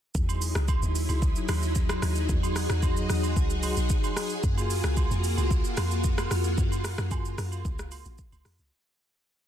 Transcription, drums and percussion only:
0.15 kick, shaker
0.29 high agogo, shaker
0.42 open hi-hat, shaker
0.55 cross-stick, shaker
0.68 kick, high agogo, shaker
0.82 shaker
0.95 open hi-hat, shaker
1.09 high agogo, shaker
1.22 kick, shaker
1.36 shaker
1.48 cross-stick, open hi-hat, high agogo, shaker
1.63 shaker
1.75 kick, shaker
1.89 cross-stick, high agogo, shaker
2.02 cross-stick, open hi-hat, shaker
2.16 shaker
2.29 kick, shaker
2.43 high agogo, shaker
2.56 cross-stick, open hi-hat, shaker
2.70 cross-stick, shaker
2.82 kick, high agogo, shaker
2.97 shaker
3.09 cross-stick, open hi-hat, shaker
3.23 high agogo, shaker
3.36 kick, shaker
3.50 shaker
3.63 open hi-hat, high agogo, shaker
3.77 shaker
3.89 kick, shaker
4.04 high agogo, shaker
4.17 cross-stick, open hi-hat, shaker
4.30 shaker
4.43 kick, shaker
4.58 high agogo, shaker
4.70 open hi-hat, shaker
4.84 cross-stick, shaker
4.97 kick, high agogo, shaker
5.11 shaker
5.24 open hi-hat, shaker
5.38 high agogo, shaker
5.51 kick, shaker
5.64 shaker
5.77 cross-stick, open hi-hat, high agogo, shaker
5.91 shaker
6.04 kick, shaker
6.18 cross-stick, high agogo, shaker
6.31 cross-stick, open hi-hat, shaker
6.44 shaker
6.58 kick, shaker
6.72 high agogo, shaker
6.84 cross-stick, open hi-hat, shaker
6.98 cross-stick, shaker
7.11 kick, high agogo, low woodblock, shaker
7.25 shaker
7.38 cross-stick, open hi-hat, shaker
7.52 high agogo, shaker
7.65 kick, shaker
7.79 cross-stick, shaker
7.91 open hi-hat, high agogo, shaker
8.05 shaker
8.18 kick, shaker
8.32 high agogo, shaker
8.45 cross-stick, open hi-hat, shaker
8.58 shaker

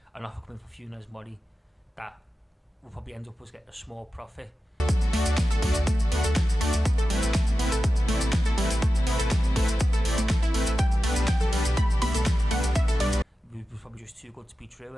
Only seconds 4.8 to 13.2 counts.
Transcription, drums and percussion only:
4.89 kick, closed hi-hat, maracas
5.01 maracas
5.13 open hi-hat
5.26 closed hi-hat, maracas
5.38 kick, snare, closed hi-hat, maracas
5.51 maracas
5.62 kick, open hi-hat
5.75 closed hi-hat, maracas
5.87 kick, closed hi-hat, maracas
6.00 maracas
6.12 open hi-hat
6.24 closed hi-hat, maracas
6.36 kick, snare, closed hi-hat, maracas
6.49 maracas
6.61 open hi-hat
6.73 closed hi-hat, maracas
6.85 kick, closed hi-hat, maracas
6.99 maracas
7.10 open hi-hat
7.23 closed hi-hat, maracas
7.34 kick, snare, closed hi-hat, maracas
7.47 maracas
7.59 open hi-hat
7.72 closed hi-hat, maracas
7.84 kick, closed hi-hat, maracas
7.96 maracas
8.09 open hi-hat
8.21 closed hi-hat, maracas
8.33 kick, snare, closed hi-hat, maracas
8.45 maracas
8.58 open hi-hat
8.70 closed hi-hat, maracas
8.82 kick, closed hi-hat, maracas
8.95 maracas
9.07 open hi-hat
9.20 closed hi-hat, maracas
9.31 kick, snare, closed hi-hat, maracas
9.44 maracas
9.56 kick, open hi-hat
9.68 closed hi-hat, maracas
9.80 kick, closed hi-hat, maracas
9.93 maracas
10.05 open hi-hat
10.18 closed hi-hat, maracas
10.30 kick, snare, closed hi-hat, maracas
10.43 maracas
10.54 open hi-hat
10.67 closed hi-hat, maracas
10.79 kick, closed hi-hat, maracas
10.92 maracas
11.04 open hi-hat, ride
11.16 closed hi-hat, maracas
11.28 kick, snare, closed hi-hat, maracas
11.40 low conga, maracas
11.53 open hi-hat, ride
11.65 closed hi-hat, maracas
11.77 kick, closed hi-hat, maracas
11.90 maracas
12.02 open hi-hat, ride, high conga
12.14 closed hi-hat, high conga, maracas
12.26 kick, snare, closed hi-hat, maracas
12.39 maracas
12.51 open hi-hat, ride
12.64 closed hi-hat, maracas
12.75 kick, closed hi-hat, maracas
12.88 maracas
13.00 open hi-hat, ride
13.13 closed hi-hat, maracas

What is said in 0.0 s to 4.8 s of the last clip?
an offer coming for Funes Mori that will probably end up us getting a small profit